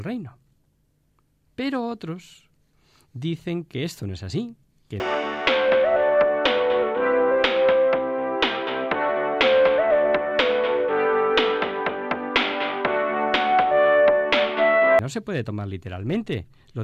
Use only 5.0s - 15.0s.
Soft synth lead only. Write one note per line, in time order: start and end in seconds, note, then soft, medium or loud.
5.47 5.85 C5 loud
5.84 5.95 E5 loud
5.96 6.46 D5 loud
6.45 6.83 B4 loud
6.82 6.96 A4 medium
6.94 7.30 B4 loud
7.31 7.43 C5 medium
7.43 8.63 C5 loud
9.41 9.79 C5 loud
9.78 9.92 E5 loud
9.90 10.41 D5 loud
10.39 10.88 B4 loud
10.89 12.32 A4 medium
13.34 13.68 F#5 loud
13.71 14.28 D5 loud
14.33 14.44 D5 medium
14.57 14.99 E5 loud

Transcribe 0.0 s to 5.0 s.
reino. Pero otros dicen que esto no es así, que